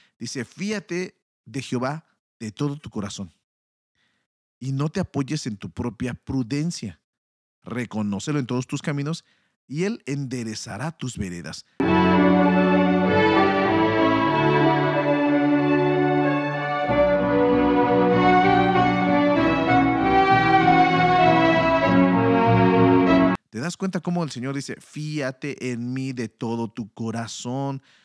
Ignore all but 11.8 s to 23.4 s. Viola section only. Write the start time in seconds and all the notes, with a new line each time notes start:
11.83 F#4 A4
12.13 D4 F#4
12.45 F#4 A4
12.76 D4 F#4
13.07 E4 B4
13.38 D4 D5
13.69 E4 A4
13.99 C#4 C#5
14.32 F#4 A4
14.63 D4 F#4
14.95 G4
15.28 F#4
16.25 C#5
16.57 D5
16.89 F#3 D4
17.21 F#3 D4
17.52 F#3 D4
17.82 F#3 D4
18.14 F#3 D4
18.45 F#3 D4
18.76 F#3 D4
19.07 F#3 D4
19.38 E3 C#4
19.68 E3 C#4
19.99 E3 C#4
20.31 E3 C#4
20.60 E3 C#4
20.92 E3 C#4
21.23 E3 C#4
21.53 E3 C#4
21.85 F#3 C#4
22.16 F#3 C#4
22.46 F#3 C#4
22.77 F#3 C#4
23.08 F#3 C#4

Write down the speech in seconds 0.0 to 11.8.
dice, fíate de Jehová de todo tu corazón y no te apoyes en tu propia prudencia. Reconócelo en todos tus caminos y Él enderezará tus veredas.